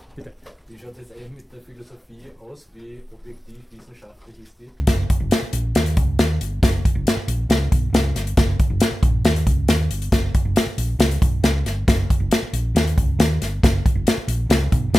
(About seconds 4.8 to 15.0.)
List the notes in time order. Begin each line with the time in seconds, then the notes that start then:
4.87 F#1, kick, snare, closed hi-hat
5.10 kick, closed hi-hat
5.20 F#1
5.31 snare, closed hi-hat
5.42 muted fingered electric bass stroke
5.53 A#1, closed hi-hat
5.75 D#2, snare, closed hi-hat
5.86 closed hi-hat
5.97 C#2, kick, closed hi-hat
6.19 D#2, snare, closed hi-hat
6.41 G1, closed hi-hat
6.63 F#1, kick, snare, closed hi-hat
6.85 kick, closed hi-hat
6.95 F#1
7.07 snare, closed hi-hat
7.17 muted fingered electric bass stroke
7.28 A#1, closed hi-hat
7.49 C#2, snare, closed hi-hat
7.72 B1, kick, closed hi-hat
7.93 C#2, snare, closed hi-hat
8.15 G1, snare, closed hi-hat
8.27 closed hi-hat
8.37 F#1, kick, snare, closed hi-hat
8.60 kick, closed hi-hat
8.70 F#1
8.80 snare, closed hi-hat
8.92 muted fingered electric bass stroke
9.03 A#1, kick, closed hi-hat
9.25 D#2, snare, closed hi-hat
9.36 closed hi-hat
9.46 C#2, kick, closed hi-hat
9.68 D#2, snare, closed hi-hat
9.90 G1, closed hi-hat
10.02 closed hi-hat
10.12 F#1, kick, snare, closed hi-hat
10.35 kick, closed hi-hat
10.45 F#1
10.56 snare, closed hi-hat
10.67 muted fingered electric bass stroke
10.78 A#1, closed hi-hat
10.99 C#2, snare, closed hi-hat
11.11 closed hi-hat
11.22 B1, kick, closed hi-hat
11.43 C#2, snare, closed hi-hat
11.65 G1, snare, closed hi-hat
11.88 F#1, kick, snare, closed hi-hat
12.10 kick, closed hi-hat
12.20 F#1
12.31 snare, closed hi-hat
12.42 muted fingered electric bass stroke
12.53 A#1, closed hi-hat
12.75 D#2, snare, closed hi-hat
12.87 closed hi-hat
12.98 C#2, kick, closed hi-hat
13.19 D#2, snare, closed hi-hat
13.41 G1, snare, closed hi-hat
13.63 F#1, kick, snare, closed hi-hat
13.86 kick, closed hi-hat
13.95 F#1
14.07 snare, closed hi-hat
14.17 muted fingered electric bass stroke
14.28 A#1, closed hi-hat
14.50 C#2, snare, closed hi-hat
14.72 B1, kick, closed hi-hat
14.93 C#2, snare, closed hi-hat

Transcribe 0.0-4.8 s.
Bitte. Wie schaut es jetzt eigentlich mit der Philosophie aus? Wie objektiv wissenschaftlich ist die?